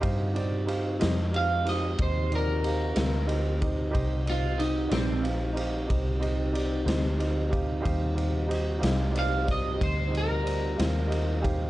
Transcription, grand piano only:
\new Staff \with { instrumentName = "Grand piano" } { \time 12/8 \key c \minor \tempo 4. = 61 <ees' g' c'' f''>8 <ees' g' c'' d''>8 <ees' g' c'' f''>8 <ees' g' c'' ees''>8 <ees' g' c'' f''>8 <ees' g' c'' ees''>8 <ees' g' c'' ees''>8 <ees' g' c'' d''>8 <ees' g' c'' f''>8 <ees' g' c'' f''>8 <ees' g' c'' ees''>8 <ees' g' c'' ees''>8 | <ees' g' c'' ees''>8 <ees' g' c'' ees''>8 <ees' g' c'' ees''>8 <ees' g' c'' d''>8 <ees' g' c'' f''>8 <ees' g' c'' f''>8 <ees' g' c'' ees''>8 <ees' g' c'' ees''>8 <ees' g' c'' d''>8 <ees' g' c'' ees''>8 <ees' g' c'' ees''>8 <ees' g' c'' f''>8 | <ees' g' c'' f''>8 <ees' g' c'' f''>8 <ees' g' c'' ees''>8 <ees' g' c'' f''>8 <ees' g' c'' d''>8 <ees' g' c'' d''>8 <ees' g' c'' ees''>8 <ees' g' c'' ees''>8 <ees' g' c'' d''>8 <ees' g' c'' f''>8 <ees' g' c'' ees'' f''>8 <ees' g' c'' f'' g''>8 | }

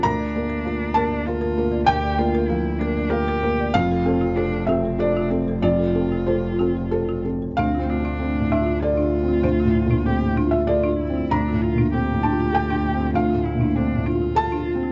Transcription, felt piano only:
\new Staff \with { instrumentName = "Felt piano" } { \time 3/4 \key d \minor \tempo 4 = 97 << { bes''4. a''4. | g''2 bes'4 | f''4. e''8 d''4 | d''4 c''4 a'4 |
f''4. e''8 d''4 | c''4.~ c''16 e''16 d''4 | bes''4. a''8 g''4 | f''4. r8 a''4 | } \\ { d,8 <bes bes'>8 <f' bes'>8 <bes bes'>8 <f' bes'>8 <bes bes'>8 | d,8 <bes bes'>8 <f bes'>8 <bes bes'>8 f'8 <bes bes'>8 | f,8 <c' a'>8 <f' a'>8 <c' a'>8 <f' a'>8 <c' a'>8 | f,8 <c' a'>8 <f' a'>8 <c' a'>8 f'8 <c' a'>8 |
\tuplet 3/2 { d,8 c'8 d'8 c'8 a,8 f'8 a'8 f'8 c'8 } | \tuplet 3/2 { d,8 a,8 bes,8 c'8 a,8 f'8 a'8 f'8 c'8 } | \tuplet 3/2 { d,8 a,8 bes,8 c'8 a,8 f'8 a'8 f'8 c'8 } | \tuplet 3/2 { d,8 a,8 bes,8 c'8 a,8 f'8 a'8 f'8 c'8 } | } >> }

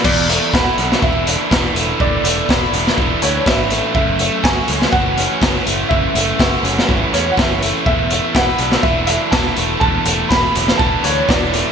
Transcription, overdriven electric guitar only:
\new Staff \with { instrumentName = "Overdriven electric guitar" } { \time 4/4 \key e \mixolydian \tempo 4 = 123 e,8 a8 e'8 d'8 e8 d'8 e8 a8 | e,8 a8 e'8 d'8 e8 d'8 e8 a8 | fis,8 a8 fis'8 cis'8 e8 cis'8 e8 a8 | fis,8 a8 fis'8 cis'8 e8 cis'8 e8 a8 |
e,8 a8 e'8 d'8 e8 d'8 e8 a8 | e,8 a8 e'8 d'8 e8 d'8 e8 a8 | }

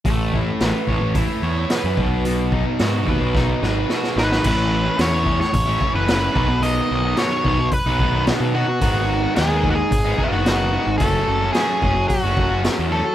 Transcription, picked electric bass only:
\new Staff \with { instrumentName = "Picked electric bass" } { \clef bass \time 4/4 \key a \lydian \tempo 4 = 110 a,,4 a,,16 r16 a,,16 a,,8 r16 e,8 r16 fis,16 b,,8~ | b,,4 gis,8 dis,16 b,,8. gis,,8 r8 gis,,8 | a,,4 e,4 a,,8 r16 fis,,8. b,,8~ | b,,8 b,,8 r8 b,,8 r16 b,,4 b,8 r16 |
gis,,4 dis,4 gis,,8 r16 fis,,4 gis,,16 | fis,,8 fis,,8 r8 fis,,8 r16 fis,,4 e,8 r16 | }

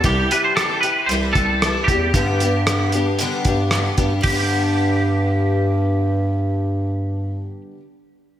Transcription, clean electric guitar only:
\new Staff \with { instrumentName = "Clean electric guitar" } { \time 4/4 \key g \major \tempo 4 = 114 g'8 b'16 c''16 a'8 b'8 c''8 a'4 g'8~ | g'2.~ g'8 r8 | g'1~ | g'1 | }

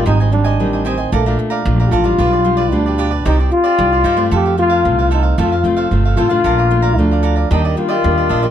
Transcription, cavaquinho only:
\new Staff \with { instrumentName = "Cavaquinho" } { \time 4/4 \key bes \major \tempo 4 = 113 <g' c'' ees'' aes''>16 <c'' ees'' aes''>16 r16 <c'' ees'' aes''>8 <c'' ees'' aes''>16 <g' c'' ees'' aes''>16 <c'' ees'' aes''>16 <a' d'' f'' bes''>16 <d'' f'' bes''>16 r16 <d'' f'' bes''>8 <d'' f'' bes''>16 <a' d'' f'' bes''>16 <d'' f'' bes''>16 | <f' g' b' d''>16 <g' b' d''>16 r16 <g' b' d''>8 <g' b' d''>16 <f' g' b' d''>16 <g' b' d''>16 <ees' g' c'' d''>16 <g' c'' d''>16 r16 <g' c'' d''>8 <g' c'' d''>16 <ees' g' c'' d''>16 <g' c'' d''>16 | <f' a' c'' f''>16 <a' c'' f''>16 r16 <a' c'' f''>8 <a' c'' f''>16 <f' a' c'' f''>16 <a' c'' f''>16 <f' a' c'' f''>16 <a' c'' f''>16 r16 <a' c'' f''>8 <a' c'' f''>16 <f' a' c'' f''>16 <a' c'' f''>16 | <a' d'' f'' bes''>16 <d'' f'' bes''>16 r16 <d'' f'' bes''>8 <d'' f'' bes''>16 <a' d'' f'' bes''>16 <d'' f'' bes''>16 <d' g' d'' ees''>16 <g' d'' ees''>16 r16 <g' d'' ees''>8 <g' d'' ees''>16 <d' g' d'' ees''>16 <g' d'' ees''>16 | }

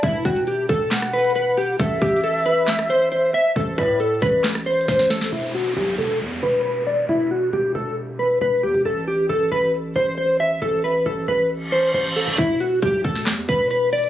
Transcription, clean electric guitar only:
\new Staff \with { instrumentName = "Clean electric guitar" } { \time 4/4 \key e \minor \tempo 4 = 136 e'8 fis'8 g'8 a'8 r8 b'8 b'8 g'8 | a'8 g'8 a'8 b'8 r8 c''8 c''8 e''8 | a'8 b'8 a'8 b'8 r8 c''8 c''8 a'8 | e'8 fis'8 g'8 a'8 r8 b'8 b'8 d''8 |
e'8 fis'8 g'8 a'8 r8 b'8 b'8 g'8 | a'8 g'8 a'8 b'8 r8 c''8 c''8 e''8 | a'8 b'8 a'8 b'8 r8 c''8 c''8 a'8 | e'8 fis'8 g'8 a'8 r8 b'8 b'8 d''8 | }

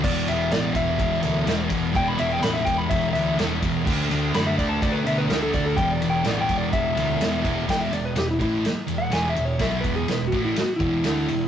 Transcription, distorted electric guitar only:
\new Staff \with { instrumentName = "Distorted electric guitar" } { \clef bass \time 4/4 \key d \lydian \tempo 4 = 125 <e, b, e>8 <b, e>8 <e, b, e>4. <b, e>8 <e, b, e>8 <b, e>8 | <e, b, e>8 <b, e>8 <e, b, e>4. <b, e>8 <e, b, e>8 <b, e>8 | <d a d'>8 <a d'>8 <d a d'>4. <a d'>8 <d a d'>8 <a d'>8 | <e, b, e>8 <b, e>8 <e, b, e>4. <b, e>8 <e, b, e>8 <b, e>8 |
<e, b, e>8 <e, b,>8 <e, b,>8 <a, e a>8 r8 <e, b,>8 <e, b, e>8 <e, b,>8 | <b, fis b>8 <e, b, e>8 <e, b,>8 <a, e a>8 r8 <e, b, e>8 <d a d'>8 <e, b,>8 | }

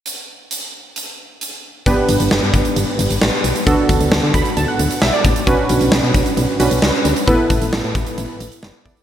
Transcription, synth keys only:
\new Staff \with { instrumentName = "Synth keys" } { \time 4/4 \key g \lydian \tempo 4 = 133 << { r1 | r1 | r4. b''8 a''16 fis''8. e''16 d''8. | r1 |
r1 | } \\ { r1 | <b d' g' b'>1 | <b d' fis' a'>1 | <cis' d' fis' b'>2~ <cis' d' fis' b'>8 <cis' d' fis' b'>4. |
<b e' a' b'>2.~ <b e' a' b'>8 <b e' a' d''>8 | } >> }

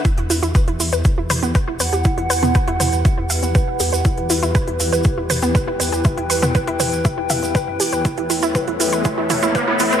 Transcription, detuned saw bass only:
\new Staff \with { instrumentName = "Detuned saw bass" } { \clef bass \time 4/4 \key e \dorian \tempo 4 = 120 r16 e,16 e,16 e,16 r16 e,16 e,16 e,16 r16 e,16 e,16 e,16 r16 e,,16 e,16 e,16 | r16 e,16 e,16 e,16 r16 e,16 e,16 e,16 r16 e,16 e,16 e,16 r16 e,,16 e,16 e,16 | r16 e,16 e,16 e,16 r16 e,16 e,16 e,16 r16 e,16 e,16 e,16 r16 e,,16 e,16 e,16 | r16 e,16 e,16 e,16 r16 e,16 e,16 e,16 r16 e,16 e,16 e,16 r16 fis,16 e,,16 e,16 |
r16 e,16 e,16 e,16 r16 e,16 e,16 e,16 r16 e,16 e,16 e,16 r16 e,,16 e,16 e,16 | }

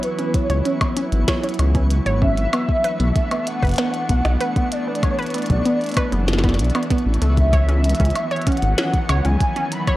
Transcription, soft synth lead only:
\new Staff \with { instrumentName = "Soft synth lead" } { \time 4/4 \key cis \phrygian \tempo 4 = 96 b'8 cis''4 r2 e''8~ | e''4. fis''2 d''8 | cis''8 d''4 r2 e''8~ | e''4. fis''4~ fis''16 gis''8. b''8 | }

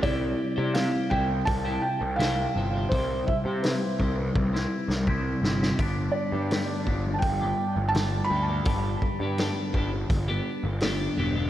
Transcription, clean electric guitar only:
\new Staff \with { instrumentName = "Clean electric guitar" } { \time 4/4 \key c \major \tempo 4 = 84 <c g c' e' g' c''>8. <c' e' g' c''>16 <c g c' e' g' c''>8 <c' e' g' c''>8. <c' e' g' c''>8. <c g c' e' g' c''>8 <c' e' g' c''>16 <c' e' g' c''>16 | <c g c' e' g' c''>8. <c' e' g' c''>16 <c g c' e' g' c''>8 <c' e' g' c''>8. <c' e' g' c''>8. <c g c' e' g' c''>8 <c' e' g' c''>16 <c' e' g' c''>16 | <g, d g b d' g'>8. <g b d' g'>16 <g, d g b d' g'>8 <g b d' g'>8. <g b d' g'>8. <g, d g b d' g'>8 <g b d' g'>16 <g b d' g'>16 | <g, d g b d' g'>8. <g b d' g'>16 <g, d g b d' g'>8 <g b d' g'>8. <g b d' g'>8. <g, d g b d' g'>8 <g b d' g'>16 <g b d' g'>16 | }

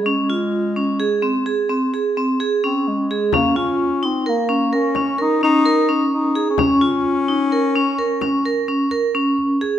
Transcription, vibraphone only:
\new Staff \with { instrumentName = "Vibraphone" } { \time 7/4 \key des \major \tempo 4 = 129 des'8 f'4 des'8 aes'8 c'8 aes'8 c'8 aes'8 c'8 aes'8 des'4 aes'8 | des'8 f'4 ees'8 bes'8 des'8 bes'8 des'8 bes'8 des'8 bes'8 des'4 aes'8 | des'8 f'4 ees'8 bes'8 des'8 bes'8 des'8 bes'8 des'8 bes'8 des'4 aes'8 | }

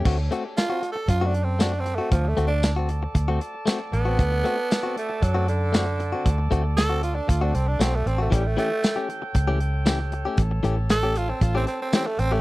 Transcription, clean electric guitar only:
\new Staff \with { instrumentName = "Clean electric guitar" } { \time 4/4 \key a \dorian \tempo 4 = 116 <a c' fis'>16 r16 <a c' fis'>16 r8 <c' fis'>16 r8. <a c' fis'>16 r8 <a c' fis'>16 r8 <c' fis'>16 | r8 <a c' fis'>16 r8 <c' fis'>16 r8. <a c' fis'>16 r8 <a c' fis'>16 r8 <c' fis'>16 | r8 <a c' fis'>16 r8 <c' fis'>16 r8. <a c' fis'>16 r8 <a c' fis'>16 r8 <c' fis'>16 | r8 <a c' fis'>16 r8 <c' fis'>16 r8. <a c' fis'>16 r8 <a c' fis'>16 r8 <c' fis'>16 |
<e a cis' g'>16 r16 <e a cis' g'>16 r8 <a cis' g'>16 r8. <e a cis' g'>16 r8 <e a cis' g'>16 r8 <a cis' g'>16 | r8 <e a cis' g'>16 r8 <a cis' g'>16 r8. <e a cis' g'>16 r8 <e a cis' g'>16 r8 <a cis' g'>16 | }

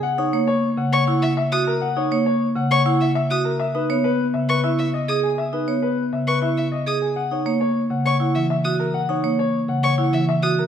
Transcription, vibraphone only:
\new Staff \with { instrumentName = "Vibraphone" } { \time 3/4 \key fis \mixolydian \tempo 4 = 101 r16 dis'16 cis''16 r4 e'16 r8 fis'16 r16 | r16 dis'16 cis''16 r4 e'16 r8 fis'16 r16 | r16 dis'16 cis''16 r4 e'16 r8 gis'16 r16 | r16 dis'16 cis''16 r4 e'16 r8 gis'16 r16 |
r16 dis'16 cis''16 r4 e'16 r8 fis'16 r16 | r16 dis'16 cis''16 r4 e'16 r8 fis'16 r16 | }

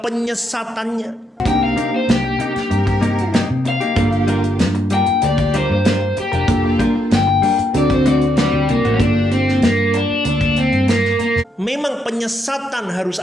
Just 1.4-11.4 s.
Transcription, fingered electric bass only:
\new Staff \with { instrumentName = "Fingered electric bass" } { \clef bass \time 4/4 \key g \minor \tempo 4 = 96 c,8 r8 c,8 r8 g,4~ g,16 c8 r16 | g,,4 g,8. r16 d,8. g,8. r16 f,,16 | f,,8 r8 g,,8 r8 d,4~ d,16 d,16 c,16 a,,16 | g,,4 g,8. r16 d,8. g,8. r16 f,,16 | }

